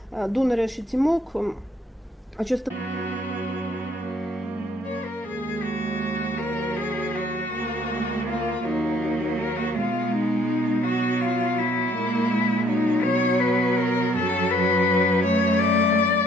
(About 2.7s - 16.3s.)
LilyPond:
<<
  \new Staff \with { instrumentName = "Cello" } { \time 6/8 \key fis \major \tempo 4. = 54 fis'4. r4 cis''16 ais'16 | \key ees \minor aes'8 ges'4 bes'8 aes'8 ges'8~ | ges'4 f'8 ees'4 bes'16 ges'16 | f'8 dis'4 fis'8 f'8 fes'8~ |
fes'4 ees'8 des''8 b'8 bes'8 | \key fis \minor a'8 b'4 cis''8 d''4 | }
  \new Staff \with { instrumentName = "Cello" } { \clef bass \time 6/8 \key fis \major b4. ais4~ ais16 r16 | \key ees \minor aes4. ges4. | bes4. bes4. | aes4. fis4. |
aes4. fis4.~ | \key fis \minor fis4. a4. | }
  \new Staff \with { instrumentName = "Cello" } { \clef bass \time 6/8 \key fis \major fis4. fis8 gis8 ais8 | \key ees \minor r4. ges4. | bes8 aes8 bes8 ges4. | aes4. fis4. |
bes8 aes8 ges2 | \key fis \minor fis4. a4. | }
  \new Staff \with { instrumentName = "Cello" } { \clef bass \time 6/8 \key fis \major fis,2~ fis,8. r16 | \key ees \minor ees,2. | d,4. ees,4. | b,2. |
bes,4. b,4. | \key fis \minor fis,2. | }
>>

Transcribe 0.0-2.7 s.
Dunărea și Timoc. Aceste